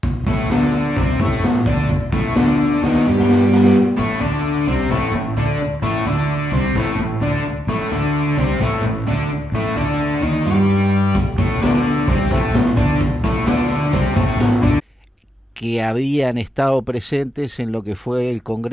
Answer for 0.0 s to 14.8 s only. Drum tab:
HH |o---o---o---o---|o---o-----------|----------------|----------------|
SD |----o-------o---|----o---oo-oo-oo|----------------|----------------|
BD |o-o-----o-o---o-|o-o-------------|----------------|----------------|

HH |----------------|----------------|x-x-x-x-x-x-x-x-|x-x-x-x-x-x-x-x-|
SD |----------------|----------------|----o-------o---|----o-o-----o---|
BD |----------------|----------------|o-o-----o-o---o-|o-o-----o-o---o-|